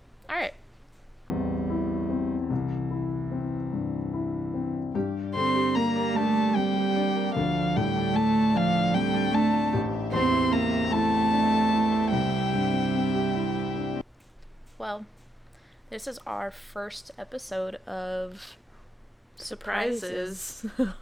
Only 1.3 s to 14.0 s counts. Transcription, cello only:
1.30 2.49 G3 medium
2.50 4.70 E3 soft
5.35 5.78 C4 medium
5.76 6.16 A#3 medium
6.14 6.56 A3 medium
6.55 7.35 G3 medium
7.36 7.76 F3 medium
7.75 8.16 G3 medium
8.14 8.56 A3 medium
8.54 8.95 F3 medium
8.93 9.33 G3 medium
9.34 9.72 A3 medium
10.12 10.53 C4 medium
10.51 10.91 A#3 medium
10.92 12.12 A3 medium
12.11 14.01 G3 medium

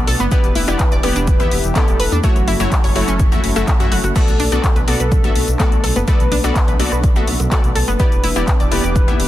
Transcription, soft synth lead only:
0.31 0.94 B4 loud
1.03 1.66 B4 loud
1.75 2.19 A4 medium
2.24 2.86 F#4 loud
4.16 4.78 A4 loud
4.87 5.50 A4 loud
5.59 6.03 A4 medium
6.07 6.70 B4 loud
7.99 8.62 B4 loud
8.71 9.28 B4 loud

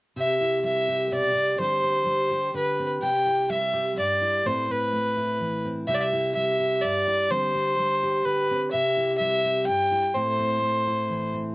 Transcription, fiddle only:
0.18 0.62 E5 medium
0.66 1.09 E5 medium
1.14 1.57 D5 medium
1.61 2.51 C5 medium
2.56 2.89 B4 medium
3.03 3.47 G5 medium
3.52 3.95 E5 medium
3.99 4.48 D5 medium
4.46 4.73 C5 medium
4.71 5.65 B4 medium
5.88 5.96 E5 medium
5.95 6.03 D5 medium
6.01 6.35 E5 medium
6.36 6.83 E5 medium
6.82 7.32 D5 medium
7.30 8.26 C5 medium
8.25 8.61 B4 medium
8.71 9.16 E5 medium
9.18 9.63 E5 medium
9.67 10.16 G5 medium
10.15 11.33 C5 medium

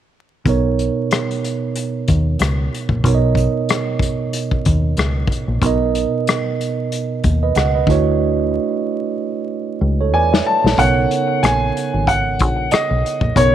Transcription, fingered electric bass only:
0.46 0.89 B1 medium
2.09 2.35 D#2 medium
2.40 2.67 C#2 medium
2.89 3.01 A#1 medium
3.04 3.47 B1 medium
4.67 4.93 D#2 medium
4.98 5.25 C#2 medium
5.48 5.59 A#1 medium
5.62 6.05 B1 medium
7.24 7.51 D#2 medium
7.56 7.83 C#2 medium
7.87 8.57 D2 medium
9.81 10.13 C#2 medium
10.13 10.40 E2 medium
10.64 10.76 A#1 medium
10.78 11.05 B1 medium
11.43 11.70 A#1 medium
11.94 12.41 G#1 medium
12.41 12.67 A#1 medium
12.72 muted fingered electric bass stroke soft
12.91 13.02 B1 medium
13.22 13.33 A#1 medium
13.36 13.54 B1 medium

